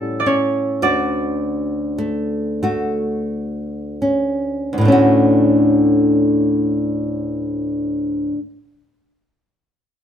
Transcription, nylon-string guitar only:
Already playing: A2 G3 C#4 G4
0.26 C#4
0.82 D2 F#4
1.98 A3
2.63 A3 F#4
4.02 C#4
4.73 D2
4.78 A2 D3
4.85 A3 C#4
4.92 F#4

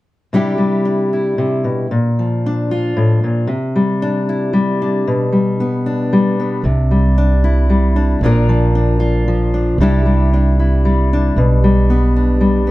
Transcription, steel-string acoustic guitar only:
0.33 C3 G3 D4 E4 G4
0.58 G3
0.85 D4
1.13 E4
1.38 C3
1.64 B2
1.91 A#2
2.19 F3
2.46 D4
2.71 F4
2.97 A2
3.24 A#2
3.47 C3
3.76 G3
4.02 D4
4.29 E4
4.53 G3
4.82 D4
5.07 B2
5.32 G3
5.60 B3
5.86 D4
6.13 G3
6.40 B3
6.65 C3
6.91 G3
7.18 D4
7.44 E4
7.70 G3
7.96 D4
8.23 A#2 F3 D4 F4 A#4
8.49 F3
8.75 D4
9.00 F4
9.28 F3
9.54 D4
9.80 C3 G3 D4 E4 G4
10.05 G3
10.33 D4
10.60 E4
10.85 G3
11.13 D4
11.38 B2
11.64 G3
11.90 B3
12.16 D4
12.41 G3

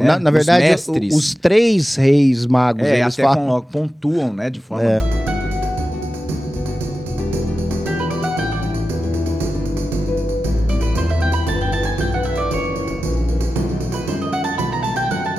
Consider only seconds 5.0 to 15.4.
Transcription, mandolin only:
5.00 E5
5.27 F#5
7.86 G4
8.00 B4
8.10 D5
8.24 F#5
8.39 G5
8.52 D5
10.69 D5
10.82 B4
10.97 C5
11.10 E5
11.22 G5
11.33 B5
11.48 A5
11.61 G5
11.73 A5
11.85 G#5
12.00 G5
12.14 F#5
12.25 E5
12.37 D5
12.53 C#5
13.94 B4
14.08 C5
14.22 D#5
14.33 F#5
14.44 A5
14.58 B5
14.72 A#5
14.83 A5
14.97 G5
15.11 F#5
15.26 A5

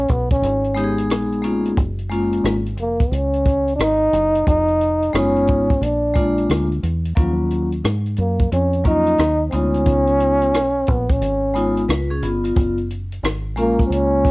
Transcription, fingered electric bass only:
0.09 B1
0.42 G#1
1.09 A#1
1.77 F#1
2.44 G#1
2.78 F1
3.12 C#2
3.79 G#1
4.13 F#1
4.47 F1
5.14 F#1
5.49 G#1
5.81 A#1
6.49 D2
6.83 E2
7.17 D#2
7.84 G#2
8.18 F#2
8.52 F2
9.19 D#2
9.53 D2
9.86 C#2
10.54 B1
10.88 A#1
11.21 G#1
11.89 C#2
12.22 G1
12.56 F#1
13.23 G#1
13.57 A#1
13.90 C#2

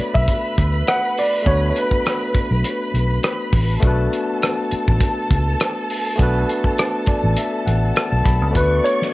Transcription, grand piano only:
Already playing: D5
0.14 E5
0.88 F#5
1.19 D5
1.47 C#5
1.70 C#5
1.78 B4
8.56 B4
8.84 C#5

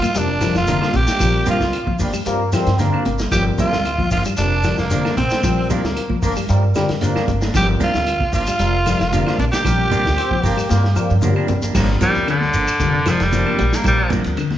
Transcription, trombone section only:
2.01 G3
2.27 A#3
2.54 C4
2.81 A#3
6.22 A#3
6.49 G3
6.76 G3
7.02 A#3
10.17 C4
10.43 A#3
10.71 A#3
10.97 A#3
11.24 G3

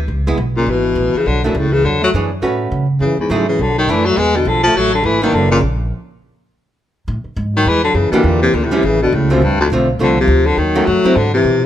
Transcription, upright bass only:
0.08 C#2
0.38 B1
0.66 G#1
0.95 A1
1.26 B1
1.55 C#2
1.84 E2
2.14 F#2
2.42 A2
2.72 C#3
3.00 F#2
3.18 muted upright bass stroke
3.30 G#2
3.59 B1
3.88 F#2
4.17 E2
4.45 B1
4.75 A1
5.04 G#1
5.32 F#1
5.61 A#1
7.08 A2
7.24 muted upright bass stroke
7.36 G#2
7.66 E2
7.94 F#2
8.12 muted upright bass stroke
8.24 E2
8.54 D2
8.83 A1
9.13 C#2
9.42 D2
9.70 B1
9.99 C2
10.28 D2
10.57 D#2
10.87 F#2
11.05 muted upright bass stroke
11.16 G#2
11.45 B2

